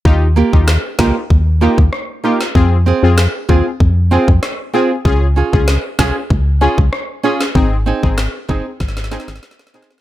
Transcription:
<<
  \new Staff \with { instrumentName = "Nylon-string guitar" } { \time 4/4 \key ees \mixolydian \tempo 4 = 96 r8 <bes f' g'>16 r8. <bes f' g'>16 r8. <bes f' g'>16 r8. <bes f' g'>16 r16 | r8 <c' f' aes'>16 r8. <c' f' aes'>16 r8. <c' f' aes'>16 r8. <c' f' aes'>16 r16 | r8 <des' f' aes'>16 r8. <des' f' aes'>16 r8. <des' f' aes'>16 r8. <des' f' aes'>16 r16 | r8 <c' ees' aes'>16 r8. <c' ees' aes'>16 r8. <c' ees' aes'>16 r8. <c' ees' aes'>16 r16 | }
  \new Staff \with { instrumentName = "Synth stab" } { \time 4/4 \key ees \mixolydian <ees' f' g'>16 r8 <ees' f' g'>16 r8 <ees' f' g'>16 r8. <ees' f' g'>16 r8. <ees' f' g'>16 r16 | <c' f' aes'>16 r8 <c' f' aes'>16 r8 <c' f' aes'>16 r8. <c' f' aes'>16 r8. <c' f' aes'>16 r16 | <des' f' aes'>16 r8 <des' f' aes'>16 r8 <des' f' aes'>16 r8. <des' f' aes'>16 r8. <des' f' aes'>16 r16 | <c' ees' aes'>16 r8 <c' ees' aes'>16 r8 <c' ees' aes'>16 r8. <c' ees' aes'>16 r8. <c' ees' aes'>16 r16 | }
  \new Staff \with { instrumentName = "FM bass" } { \clef bass \time 4/4 \key ees \mixolydian ees,8. ees,8 r16 des,16 r16 ees,8. ees,16 r4 | f,8. f,8 r16 ees,16 r16 f,8. f,16 r4 | des,8. des,8 r16 c,16 r16 des,8. des,16 r4 | aes,,8. aes,,8 r16 g,,16 r16 aes,,8. aes,,16 r4 | }
  \new DrumStaff \with { instrumentName = "Drums" } \drummode { \time 4/4 bd8. bd16 sn8 <bd sn>8 bd8. bd16 ss8. sn16 | bd4 sn8 bd8 bd8. bd16 <ss sn>4 | bd8. bd16 sn8 <bd sn>8 bd8. bd16 ss8. sn16 | bd8. bd16 <ss sn>8 bd8 <bd sn>32 sn32 sn32 sn32 sn32 sn32 sn32 sn32 sn32 sn32 sn32 sn32 sn32 sn32 sn16 | }
>>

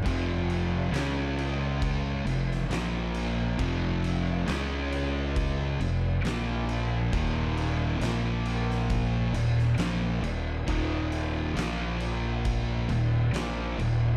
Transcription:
<<
  \new Staff \with { instrumentName = "Distorted electric guitar" } { \clef bass \time 4/4 \key bes \mixolydian \tempo 4 = 68 <f, c f>4 <des aes des'>4. <f, c>8 <bes, f bes>4 | <f, c f>4 <des aes des'>4. <f, c>8 <bes, f bes>4 | <ees, bes, ees>4 <bes, f bes>4. <ees, bes,>8 <bes, f bes>8 <ees, bes,>8 | <ees, bes, ees>4 <bes, f bes>4. <ees, bes,>8 <bes, f bes>8 <ees, bes,>8 | }
  \new Staff \with { instrumentName = "Distorted electric guitar" } { \clef bass \time 4/4 \key bes \mixolydian <f, c f>4 <des aes des'>4. <f, c>8 <bes, f bes>4 | <f, c f>4 <des aes des'>4. <f, c>8 <bes, f bes>4 | <ees, bes, ees>4 <bes, f bes>4. <ees, bes,>8 <bes, f bes>8 <ees, bes,>8 | <ees, bes, ees>4 <bes, f bes>4. <ees, bes,>8 <bes, f bes>8 <ees, bes,>8 | }
  \new Staff \with { instrumentName = "Overdriven electric guitar" } { \clef bass \time 4/4 \key bes \mixolydian <f, c f>4 <des aes des'>4. <f, c>8 <bes, f bes>4 | <f, c f>4 <des aes des'>4. <f, c>8 <bes, f bes>4 | <ees, bes, ees>4 <bes, f bes>4. <ees, bes,>8 <bes, f bes>8 <ees, bes,>8 | <ees, bes, ees>4 <bes, f bes>4. <ees, bes,>8 <bes, f bes>8 <ees, bes,>8 | }
  \new Staff \with { instrumentName = "Fingered electric bass" } { \clef bass \time 4/4 \key bes \mixolydian f,,4 des,4. f,,8 bes,,4 | f,,4 des,4. f,,8 bes,,4 | ees,,4 bes,,4. ees,,8 bes,,8 ees,,8 | ees,,4 bes,,4. ees,,8 bes,,8 ees,,8 | }
  \new DrumStaff \with { instrumentName = "Drums" } \drummode { \time 4/4 <cymc bd>8 cymc8 <cymc sn>8 cymc8 <cymc bd>8 cymc16 sn16 <cymc sn>8 cymc8 | <cymc bd>8 cymc8 <cymc sn>8 cymc8 <cymc bd>8 cymc8 <cymc sn>8 cymc8 | <cymc bd>8 cymc8 <cymc sn>8 cymc16 sn16 <cymc bd>8 cymc16 sn16 <cymc sn>8 cymc8 | <cymc bd>8 cymc8 <cymc sn>8 cymc8 <cymc bd>8 cymc8 <cymc sn>8 cymc8 | }
>>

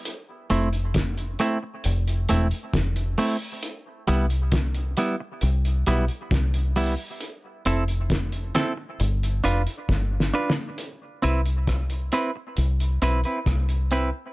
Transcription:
<<
  \new Staff \with { instrumentName = "Clean electric guitar" } { \time 4/4 \key c \major \tempo 4 = 67 r8 <a c' e'>16 r8. <a c' e'>16 r8. <a c' e'>16 r8. <a c' e'>16 r16 | r8 <g b e'>16 r8. <g b e'>16 r8. <g b e'>16 r8. <g b e'>16 r16 | r8 <c' e' a'>16 r8. <c' e' a'>16 r8. <d' f' b'>16 r8. <d' f' b'>16 r16 | r8 <c' e' b'>16 r8. <c' e' b'>16 r8. <c' e' b'>16 <c' e' b'>16 r8 <c' e' b'>16 r16 | }
  \new Staff \with { instrumentName = "Fingered electric bass" } { \clef bass \time 4/4 \key c \major r8 f,,4 r8 f,,8 e,,16 r16 f,,8 r8 | r8 c,4 r8 c,8 b,,16 r16 c,8. r16 | r8 f,,4 r8 g,,8 f,,16 r16 g,,8 r8 | r8 c,4 r8 c,8 b,,16 r16 c,8. r16 | }
  \new DrumStaff \with { instrumentName = "Drums" } \drummode { \time 4/4 hh8 hh16 hh16 <hh bd sn>16 hh16 hh8 hh16 hh16 hh16 hh16 <hh bd sn>16 hh16 hho8 | hh8 hh16 hh16 <hh bd sn>16 hh16 hh8 hh16 hh16 hh16 hh16 <hh bd sn>16 hh16 hho8 | hh8 hh16 hh16 <hh bd sn>16 hh16 <hh sn>8 hh16 hh16 hh16 hh16 \tuplet 3/2 { <bd sn>8 sn8 sn8 } | hh8 hh16 hh16 <hh bd ss>16 hh16 hh8 hh16 hh16 hh16 hh16 <hh bd ss>16 hh16 hh8 | }
>>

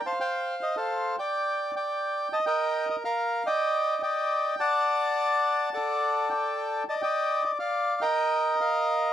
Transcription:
\new Staff \with { instrumentName = "Bandoneon" } { \time 4/4 \key ees \lydian \tempo 4 = 105 << { a''16 g''8. ees''16 f''8. g''4 g''4 | a''16 g''8. ees''16 f''8. g''4 g''4 | a''2 fis''4 g''4 | a''16 g''8. ees''16 f''8. g''4 f''4 | } \\ { <c'' f''>16 c''4 <a' c''>8. d''4 d''4 | ees''16 <bes' ees''>4 bes'8. <d'' ees''>4 <d'' ees''>4 | <d'' fis''>2 <a' d''>4 d''4 | <d'' ees''>16 <d'' ees''>4 d''8. <bes' ees''>4 bes'4 | } >> }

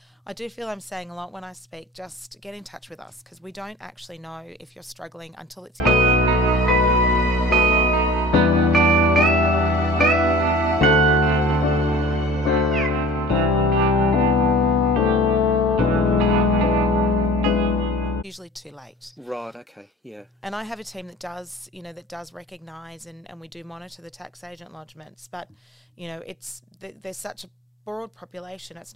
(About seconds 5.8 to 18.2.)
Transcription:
<<
  \new Staff \with { instrumentName = "Pedal steel guitar" } { \time 3/4 \key c \lydian \tempo 4 = 72 dis''4 b'4 dis''8. r16 | r8 d''8 e''4 e''4 | fis''2~ fis''8 r8 | r2. |
r2. | }
  \new Staff \with { instrumentName = "String section" } { \time 3/4 \key c \lydian << { b''2. | fis''2.~ | fis''2. | r2. |
r2. | } \\ { <b fis' a' dis''>2. | <e e' g' d''>2. | <d d' c''>2. | r2. |
r2. | } >> }
  \new Staff \with { instrumentName = "Clean electric guitar" } { \time 3/4 \key c \lydian fis8 dis'4. a8 dis'8 | b8 d'4. b8 d'8 | a8 c'4. a8 c'8 | e8 <d' g'>8 d'4 g'4 |
e8 <b d' gis'>8 d'4 gis'4 | }
  \new Staff \with { instrumentName = "Grand piano" } { \time 3/4 \key c \lydian <a dis' fis' b'>8 r8 <a dis' fis' b'>8 r8 <a dis' fis' b'>8 r8 | <g d' e' b'>8 r8 <g d' e' g'>8 r8 <g d' e' b'>8 r8 | <a d' fis' c''>8 r8 <a d' fis' d''>8 r8 <a d' fis' c''>8 r8 | <g d' e' c''>8 r8 <g d' e' d''>8 r8 <g d' e' c''>8 r8 |
<gis d' e' b'>8 r8 <gis d' e' b'>8 r8 <gis d' e' b'>8 r8 | }
  \new Staff \with { instrumentName = "Grand piano" } { \clef bass \time 3/4 \key c \lydian <b,, b,>2. | <e, e>2. | <d, d>2. | <c, c>2. |
<b,, b,>2. | }
  \new Staff \with { instrumentName = "French horn" } { \clef bass \time 3/4 \key c \lydian r2. | r2. | r2. | g4 b4 a4 |
gis2~ gis8 r8 | }
  \new Staff \with { instrumentName = "Fingered electric bass" } { \clef bass \time 3/4 \key c \lydian b,,2. | e,2. | d,2. | c,2. |
b,,2. | }
>>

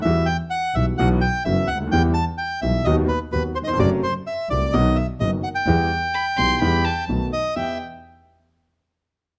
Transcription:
<<
  \new Staff \with { instrumentName = "Violin" } { \time 4/4 \key e \minor \tempo 4 = 128 r1 | r1 | r1 | r4 b''8 c'''8 b''8 a''8. r8. |
g''8 r2. r8 | }
  \new Staff \with { instrumentName = "Bandoneon" } { \time 4/4 \key e \minor e''8 g''8 fis''8 e''8 fis''8 g''8 e''8 fis''8 | g''8 a''8 g''8 e''8 dis''8 b'8 b'8 c''32 dis''32 c''16 | d''8 c''8 e''8 d''8 dis''8 e''8 dis''8 fis''16 g''16~ | g''2. r8 dis''8 |
e''8 r2. r8 | }
  \new Staff \with { instrumentName = "Grand piano" } { \clef bass \time 4/4 \key e \minor <e, e g b fis'>8 r4 <b,, b, e g b fis'>8 <b,, b, e fis b fis'>8 r8 <fis,, fis, e fis b fis'>8 r32 cis,32 d,32 dis,32 | <e, e g b g'>8 r4 <b,, b, e g b g'>8 <dis, dis fis b fis'>8 r8 <dis, dis fis b fis'>8 r32 dis,32 e,32 f,32 | <fis, c fis a fis'>8 r4 <c, c fis a fis'>8 <b,, b, dis fis b fis'>8 r8 <fis,, fis, dis fis b fis'>8 r8 | <e, e g b g'>8 r4 <b,, b, e g b g'>8 <e, e g b g'>8 r8 <b,, b, dis a b fis'>8 r8 |
<e, b e' g'>8 r2. r8 | }
  \new Staff \with { instrumentName = "Double bass" } { \clef bass \time 4/4 \key e \minor e,8 r4 b,,8 b,,8 r8 fis,,8 d,8 | e,8 r4 b,,8 dis,8 r8 dis,8 r8 | fis,,8 r4 c,8 b,,8 r8 fis,,8 r8 | e,8 r4 b,,8 e,8 r8 b,,8 r8 |
e,8 r2. r8 | }
>>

